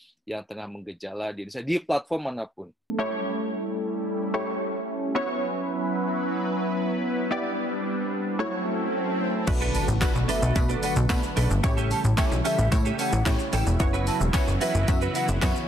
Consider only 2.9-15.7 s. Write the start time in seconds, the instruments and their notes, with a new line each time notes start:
Already playing: supersaw synth A3 A4
2.99 supersaw synth G3 C#4 E4, synth stab A3 E4 G4 C#5
4.34 synth stab A3 E4 G4 C#5
5.15 supersaw synth F#3 B3 E4 B4, synth stab B3 E4 F#4 C#5, swell
7.31 supersaw synth G3 D4, synth stab B3 E4 G4 D5
8.39 supersaw synth F#3 A3 C#4 E4 A4, synth stab A3 E4 F#4 C#5
9.47 analog synth bass B1, supersaw synth D3 F#3 A3 B3 F#4, synth stab A3 B3 D4 F#4 B4, muted clean electric guitar stroke, kick, closed hi-hat, crash, tambourine, impact, shaker
9.61 clean electric guitar D4 A4 B4, shaker
9.74 clean electric guitar D4 A4 B4, flute A5, open hi-hat, tambourine, shaker
9.88 analog synth bass A1, muted clean electric guitar stroke, shaker
10.01 synth stab A3 B3 D4 F#4 B4, muted clean electric guitar stroke, kick, snare, clap, closed hi-hat, tambourine, shaker
10.15 analog synth bass B1, muted clean electric guitar stroke, shaker
10.28 clean electric guitar D4 A4 B4, flute E5, open hi-hat, tambourine, shaker
10.42 analog synth bass B1, clean electric guitar D4 A4 B4, shaker
10.55 analog synth bass B2, synth stab A3 B3 D4 F#4 B4, muted clean electric guitar stroke, kick, closed hi-hat, tambourine, shaker
10.69 clean electric guitar D4 A4 B4, shaker
10.82 clean electric guitar D4 A4 B4, flute F#5, open hi-hat, tambourine, shaker
10.96 analog synth bass B1, muted clean electric guitar stroke, shaker
11.09 analog synth bass B2, synth stab A3 B3 D4 F#4 B4, kick, snare, clap, closed hi-hat, tambourine, shaker
11.23 muted clean electric guitar stroke, shaker
11.36 analog synth bass B1, clean electric guitar D4 A4 B4, open hi-hat, tambourine, shaker
11.50 analog synth bass G1, muted clean electric guitar stroke, shaker
11.63 analog synth bass A1, supersaw synth C#3 E3 G3 E4, synth stab A3 C#4 E4 G4 C#5, muted clean electric guitar stroke, kick, closed hi-hat, tambourine, shaker
11.77 clean electric guitar C#4 G4 A4, shaker
11.90 clean electric guitar C#4 G4 A4, flute A5, open hi-hat, tambourine, shaker
12.04 analog synth bass A1, muted clean electric guitar stroke, shaker
12.17 synth stab A3 C#4 E4 G4 C#5, muted clean electric guitar stroke, kick, snare, clap, closed hi-hat, tambourine, shaker
12.31 analog synth bass B1, muted clean electric guitar stroke, shaker
12.44 clean electric guitar C#4 G4 A4, flute E5, open hi-hat, tambourine, shaker
12.58 analog synth bass A1, clean electric guitar C#4 G4 A4, shaker
12.72 analog synth bass A2, synth stab A3 C#4 E4 G4 C#5, muted clean electric guitar stroke, kick, closed hi-hat, tambourine, shaker
12.85 clean electric guitar C#4 G4 A4, shaker
12.99 clean electric guitar C#4 G4 A4, flute F#5, open hi-hat, tambourine, shaker
13.12 analog synth bass A1, muted clean electric guitar stroke, shaker
13.25 analog synth bass A2, synth stab A3 C#4 E4 G4 C#5, kick, snare, clap, closed hi-hat, tambourine, shaker
13.39 muted clean electric guitar stroke, shaker
13.53 analog synth bass A1, clean electric guitar C#4 G4 A4, flute G5, open hi-hat, tambourine, shaker
13.66 analog synth bass E1, muted clean electric guitar stroke, shaker
13.80 supersaw synth E3 F#3 B3, synth stab B3 C#4 E4 F#4 C#5, muted clean electric guitar stroke, kick, closed hi-hat, tambourine, shaker
13.93 clean electric guitar E4 F#4 B4, shaker
14.07 clean electric guitar E4 F#4 B4, flute A5, open hi-hat, tambourine, shaker
14.20 analog synth bass E1, muted clean electric guitar stroke, shaker
14.33 synth stab B3 C#4 E4 F#4 C#5, muted clean electric guitar stroke, kick, snare, clap, closed hi-hat, tambourine, shaker
14.47 analog synth bass F#1, muted clean electric guitar stroke, shaker
14.61 clean electric guitar E4 F#4 B4, flute E5, open hi-hat, tambourine, shaker
14.74 analog synth bass F#1, clean electric guitar E4 F#4 B4, shaker
14.88 analog synth bass F#2, synth stab B3 C#4 E4 F#4 E5, kick, closed hi-hat, tambourine, shaker
15.01 clean electric guitar E4 F#4 B4, shaker
15.15 clean electric guitar E4 F#4 B4, flute F#5, open hi-hat, tambourine, shaker
15.28 analog synth bass F#1, muted clean electric guitar stroke, shaker
15.42 analog synth bass F#2, synth stab B3 C#4 E4 F#4 C#5, kick, snare, clap, closed hi-hat, tambourine, shaker
15.55 muted clean electric guitar stroke, shaker